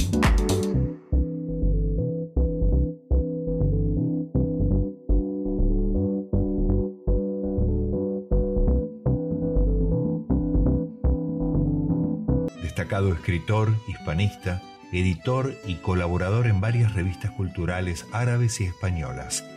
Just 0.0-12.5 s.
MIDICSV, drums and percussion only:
0, 0, Header, 1, 2, 480
1, 0, Start_track
1, 0, Tempo, 495868
1, 715, Time_signature, 4, 2, 24, 8
1, 12085, End_track
2, 0, Start_track
2, 0, Title_t, "Drums"
2, 124, Note_on_c, 9, 63, 100
2, 125, Note_on_c, 9, 54, 82
2, 129, Note_on_c, 9, 42, 40
2, 221, Note_off_c, 9, 54, 0
2, 221, Note_off_c, 9, 63, 0
2, 223, Note_on_c, 9, 54, 64
2, 225, Note_off_c, 9, 42, 0
2, 235, Note_on_c, 9, 36, 102
2, 235, Note_on_c, 9, 42, 87
2, 236, Note_on_c, 9, 39, 119
2, 319, Note_off_c, 9, 54, 0
2, 332, Note_off_c, 9, 36, 0
2, 332, Note_off_c, 9, 42, 0
2, 333, Note_off_c, 9, 39, 0
2, 368, Note_on_c, 9, 42, 57
2, 373, Note_on_c, 9, 54, 43
2, 465, Note_off_c, 9, 42, 0
2, 470, Note_off_c, 9, 54, 0
2, 475, Note_on_c, 9, 46, 91
2, 572, Note_off_c, 9, 46, 0
2, 605, Note_on_c, 9, 54, 95
2, 609, Note_on_c, 9, 42, 37
2, 702, Note_off_c, 9, 54, 0
2, 706, Note_off_c, 9, 42, 0
2, 8399, Note_on_c, 9, 54, 49
2, 8400, Note_on_c, 9, 63, 80
2, 8496, Note_off_c, 9, 54, 0
2, 8497, Note_off_c, 9, 63, 0
2, 8533, Note_on_c, 9, 54, 25
2, 8630, Note_off_c, 9, 54, 0
2, 8631, Note_on_c, 9, 54, 80
2, 8728, Note_off_c, 9, 54, 0
2, 8761, Note_on_c, 9, 54, 30
2, 8857, Note_off_c, 9, 54, 0
2, 8869, Note_on_c, 9, 54, 45
2, 8965, Note_off_c, 9, 54, 0
2, 9010, Note_on_c, 9, 64, 71
2, 9011, Note_on_c, 9, 54, 23
2, 9014, Note_on_c, 9, 63, 60
2, 9106, Note_off_c, 9, 64, 0
2, 9108, Note_off_c, 9, 54, 0
2, 9109, Note_on_c, 9, 54, 72
2, 9111, Note_off_c, 9, 63, 0
2, 9206, Note_off_c, 9, 54, 0
2, 9249, Note_on_c, 9, 54, 34
2, 9346, Note_off_c, 9, 54, 0
2, 9356, Note_on_c, 9, 54, 49
2, 9453, Note_off_c, 9, 54, 0
2, 9491, Note_on_c, 9, 64, 65
2, 9492, Note_on_c, 9, 54, 21
2, 9588, Note_off_c, 9, 64, 0
2, 9589, Note_off_c, 9, 54, 0
2, 9601, Note_on_c, 9, 54, 79
2, 9698, Note_off_c, 9, 54, 0
2, 9727, Note_on_c, 9, 63, 95
2, 9728, Note_on_c, 9, 54, 35
2, 9824, Note_off_c, 9, 63, 0
2, 9825, Note_off_c, 9, 54, 0
2, 9836, Note_on_c, 9, 54, 44
2, 9932, Note_off_c, 9, 54, 0
2, 9968, Note_on_c, 9, 54, 25
2, 10065, Note_off_c, 9, 54, 0
2, 10080, Note_on_c, 9, 54, 88
2, 10177, Note_off_c, 9, 54, 0
2, 10202, Note_on_c, 9, 64, 76
2, 10217, Note_on_c, 9, 54, 35
2, 10299, Note_off_c, 9, 64, 0
2, 10314, Note_off_c, 9, 54, 0
2, 10314, Note_on_c, 9, 63, 80
2, 10316, Note_on_c, 9, 54, 51
2, 10410, Note_off_c, 9, 63, 0
2, 10413, Note_off_c, 9, 54, 0
2, 10452, Note_on_c, 9, 54, 22
2, 10548, Note_off_c, 9, 54, 0
2, 10552, Note_on_c, 9, 54, 92
2, 10648, Note_off_c, 9, 54, 0
2, 10695, Note_on_c, 9, 54, 38
2, 10792, Note_off_c, 9, 54, 0
2, 10795, Note_on_c, 9, 54, 48
2, 10892, Note_off_c, 9, 54, 0
2, 10923, Note_on_c, 9, 63, 61
2, 10928, Note_on_c, 9, 54, 26
2, 11020, Note_off_c, 9, 63, 0
2, 11025, Note_off_c, 9, 54, 0
2, 11037, Note_on_c, 9, 54, 77
2, 11133, Note_off_c, 9, 54, 0
2, 11166, Note_on_c, 9, 54, 36
2, 11263, Note_off_c, 9, 54, 0
2, 11272, Note_on_c, 9, 54, 44
2, 11369, Note_off_c, 9, 54, 0
2, 11415, Note_on_c, 9, 54, 23
2, 11512, Note_off_c, 9, 54, 0
2, 11518, Note_on_c, 9, 64, 75
2, 11522, Note_on_c, 9, 54, 90
2, 11615, Note_off_c, 9, 64, 0
2, 11619, Note_off_c, 9, 54, 0
2, 11645, Note_on_c, 9, 54, 41
2, 11651, Note_on_c, 9, 63, 85
2, 11742, Note_off_c, 9, 54, 0
2, 11747, Note_off_c, 9, 63, 0
2, 11758, Note_on_c, 9, 54, 44
2, 11855, Note_off_c, 9, 54, 0
2, 11893, Note_on_c, 9, 54, 23
2, 11990, Note_off_c, 9, 54, 0
2, 11990, Note_on_c, 9, 54, 90
2, 12085, Note_off_c, 9, 54, 0
2, 12085, End_track
0, 0, End_of_file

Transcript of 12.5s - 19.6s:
Destacado escritor, hispanista, editor y colaborador en varias revistas culturales árabes y españolas.